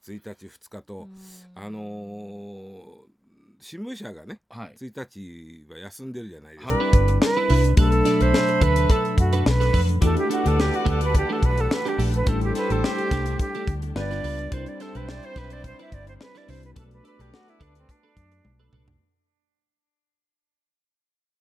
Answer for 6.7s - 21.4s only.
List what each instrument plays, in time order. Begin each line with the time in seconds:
Already playing: tine electric piano G3 C4 D4 E4 B4, horn section G4 B4 D5, flute B4
6.80 clean electric guitar D4 E4 B4
6.93 fingered electric bass G1, muted clean electric guitar stroke, kick, closed hi-hat
7.08 muted clean electric guitar stroke, closed hi-hat
7.22 flute B4, muted clean electric guitar stroke, snare
7.37 clean electric guitar D4 E4 B4
7.49 fingered electric bass C2, clean electric guitar D4 E4 B4, open hi-hat
7.64 muted clean electric guitar stroke, closed hi-hat
7.76 fingered electric bass B1, tine electric piano B2 F#3 A3 D4 G4, clean electric guitar D4 A4 B4, horn section A4 E5 B5, flute A4, kick, closed hi-hat
7.86 tine electric piano A4
7.92 muted clean electric guitar stroke, closed hi-hat
8.05 clean electric guitar D4 A4 D5, snare, closed hi-hat
8.20 fingered electric bass B1, clean electric guitar D4 A4 B4, flute C5, closed hi-hat
8.34 snare
8.48 muted clean electric guitar stroke, closed hi-hat
8.61 fingered electric bass D2, clean electric guitar D4 A4 B4, flute B4, kick, closed hi-hat
8.76 clean electric guitar D4 A4 B4, closed hi-hat
8.89 clean electric guitar D4 A4 B4, flute A4, kick, closed hi-hat
9.05 muted clean electric guitar stroke, closed hi-hat
9.17 fingered electric bass F#2, flute F#4, muted clean electric guitar stroke, kick, closed hi-hat
9.33 clean electric guitar D4 A4 B4, closed hi-hat
9.46 fingered electric bass B1, flute B4, muted clean electric guitar stroke, snare
9.60 clean electric guitar D4 A4 B4, snare, closed hi-hat
9.73 fingered electric bass F2, clean electric guitar D4 A4 B4, kick, open hi-hat
9.89 muted clean electric guitar stroke, closed hi-hat
10.01 fingered electric bass E2, string section E3 G3 D4 A4 F#5, clean electric guitar A3 D4 G4, tine electric piano A3 D4 E4 F#4 G4, horn section A4 B4 D5, flute A4, kick, closed hi-hat
10.16 flute G4, muted clean electric guitar stroke, closed hi-hat
10.30 clean electric guitar A3 D4 A4, flute F#4, closed hi-hat
10.44 fingered electric bass D2, clean electric guitar A3 D4 G4, flute A4, closed hi-hat
10.58 flute G4, muted clean electric guitar stroke, snare
10.72 flute F#4, muted clean electric guitar stroke, closed hi-hat
10.85 fingered electric bass D2, clean electric guitar A3 D4 G4, flute A4, kick, closed hi-hat
11.01 clean electric guitar A3 D4 G4, flute B4, closed hi-hat
11.14 muted clean electric guitar stroke, kick, closed hi-hat
11.18 flute G4
11.29 clean electric guitar A3 D4 G4, flute A4
11.42 fingered electric bass B1, flute B4, muted clean electric guitar stroke, kick, closed hi-hat
11.57 flute A4, muted clean electric guitar stroke, closed hi-hat
11.71 flute B4, muted clean electric guitar stroke, snare
11.85 clean electric guitar A3 D4 G4, flute G4, closed hi-hat
11.98 fingered electric bass A#1, clean electric guitar A3 D4 G4, open hi-hat
12.14 flute B4, muted clean electric guitar stroke, closed hi-hat
12.26 fingered electric bass A1, tine electric piano G3 A3 C#4 E4 A4, string section A3 G4, clean electric guitar A3 D4 G4, horn section G4 A4 C5, flute A4, kick, closed hi-hat
12.33 tine electric piano D4
12.41 flute G4, muted clean electric guitar stroke, closed hi-hat
12.55 clean electric guitar A3 D4 A4, flute B4, snare, closed hi-hat
12.70 fingered electric bass A1, clean electric guitar A3 D4 G4, flute A4, closed hi-hat
12.83 flute G4, muted clean electric guitar stroke, snare
12.98 muted clean electric guitar stroke, closed hi-hat
13.11 fingered electric bass C2, clean electric guitar A3 D4 G4, kick, snare, closed hi-hat
13.26 clean electric guitar A3 D4 G4, closed hi-hat
13.39 flute G4, muted clean electric guitar stroke, kick, closed hi-hat
13.55 clean electric guitar A3 D4 G4, closed hi-hat
13.67 fingered electric bass D2, muted clean electric guitar stroke, kick, closed hi-hat
13.82 muted clean electric guitar stroke, closed hi-hat
13.96 fingered electric bass G1, tine electric piano G3 B3 D4 F4 B4, string section G3 F4 B4, horn section F4 G4 B4, flute D5, muted clean electric guitar stroke, snare
14.11 clean electric guitar D4 F4 B4, snare, closed hi-hat
14.24 fingered electric bass C#2, clean electric guitar D4 F4 B4, open hi-hat
14.39 muted clean electric guitar stroke, closed hi-hat
14.51 fingered electric bass C2, tine electric piano G3 C4 D4 E4 A#4, string section G3 C4 E4, clean electric guitar D4 E4 B4, horn section E4 G4 C5, flute C5, kick, closed hi-hat
14.60 tine electric piano C5
14.66 flute D5, muted clean electric guitar stroke, closed hi-hat
14.80 clean electric guitar D4 E4 C5, flute A4, snare, closed hi-hat
14.95 fingered electric bass B1, clean electric guitar D4 E4 B4, flute B4, closed hi-hat
15.08 flute D5, muted clean electric guitar stroke, snare
15.23 flute C5, muted clean electric guitar stroke, closed hi-hat
15.36 fingered electric bass B1, clean electric guitar D4 E4 B4, flute B4, kick, snare, closed hi-hat
15.50 clean electric guitar D4 E4 B4, flute D5, closed hi-hat
15.64 flute C5, muted clean electric guitar stroke, kick, closed hi-hat
15.79 clean electric guitar D4 E4 B4, flute E5, closed hi-hat
15.92 fingered electric bass G1, flute D5, kick, closed hi-hat
16.07 flute C5, muted clean electric guitar stroke, closed hi-hat
16.20 flute B4, muted clean electric guitar stroke, snare
16.35 clean electric guitar D4 E4 B4, flute D5, snare, closed hi-hat
16.48 fingered electric bass C2, tine electric piano G3 C4 D4 E4 B4, clean electric guitar D4 E4 B4, flute C5, open hi-hat
16.63 flute B4, muted clean electric guitar stroke, closed hi-hat
16.75 fingered electric bass B1, tine electric piano A3 B3 C#4 F#4 B4, string section A3, clean electric guitar D4 A4 B4, horn section A4 B4 D5, flute A4, kick, closed hi-hat
16.83 tine electric piano D4
16.91 flute B4, muted clean electric guitar stroke, closed hi-hat
17.04 clean electric guitar D4 A4 D5, flute B4, closed hi-hat
17.19 fingered electric bass B1, clean electric guitar D4 A4 B4, flute G4, closed hi-hat
17.34 flute F#4, snare
17.47 flute E4, muted clean electric guitar stroke, closed hi-hat
17.60 fingered electric bass D2, clean electric guitar D4 A4 B4, flute D4, kick, closed hi-hat
17.75 flute C4, clean electric guitar D4 A4 B4, closed hi-hat
17.89 flute D4, muted clean electric guitar stroke, kick, closed hi-hat
18.03 clean electric guitar D4 A4 B4
18.17 fingered electric bass F#2, muted clean electric guitar stroke, kick, closed hi-hat
18.32 muted clean electric guitar stroke, closed hi-hat
18.44 fingered electric bass B1, muted clean electric guitar stroke, high tom
18.59 clean electric guitar D4 A4 B4
18.73 fingered electric bass C2, clean electric guitar D4 A4 B4, mid tom
18.87 muted clean electric guitar stroke, floor tom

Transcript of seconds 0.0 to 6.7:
1日2日と あのー 新聞社がね、はい1日は休んでるじゃないですか。